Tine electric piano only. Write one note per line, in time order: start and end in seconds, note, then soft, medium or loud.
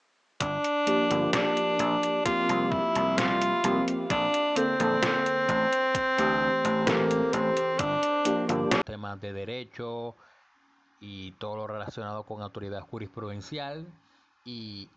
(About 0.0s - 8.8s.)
0.86 1.07 F3 medium
0.86 1.07 A#3 medium
0.86 1.07 D4 medium
0.86 1.07 G4 medium
1.09 2.19 F3 medium
1.09 2.20 A#3 medium
1.09 2.20 D4 medium
1.09 2.21 G4 medium
2.24 3.58 F3 medium
2.24 3.58 A#3 medium
2.24 3.59 C4 medium
2.24 3.59 G4 medium
3.64 4.04 F3 medium
3.64 4.04 A#3 medium
3.64 4.05 C4 medium
3.64 4.05 G4 medium
4.56 4.74 D3 medium
4.56 4.74 A#3 medium
4.56 4.74 C4 medium
4.56 4.75 A4 medium
4.79 5.46 D3 medium
4.79 5.46 A#3 medium
4.79 5.46 C4 medium
4.79 5.46 A4 medium
6.17 6.81 E3 medium
6.17 6.81 A3 medium
6.17 6.82 C4 medium
6.17 6.82 G4 medium
6.86 7.76 E3 medium
6.86 7.77 C4 medium
6.86 7.77 G4 loud
6.86 7.76 A4 medium
8.25 8.45 F3 medium
8.25 8.45 A#3 medium
8.25 8.46 D4 medium
8.25 8.46 G4 medium
8.48 8.82 F3 medium
8.48 8.82 A#3 medium
8.48 8.82 D4 medium
8.48 8.82 G4 medium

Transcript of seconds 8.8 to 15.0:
temas de derecho y todo lo relacionado con autoridad jurisprudencial y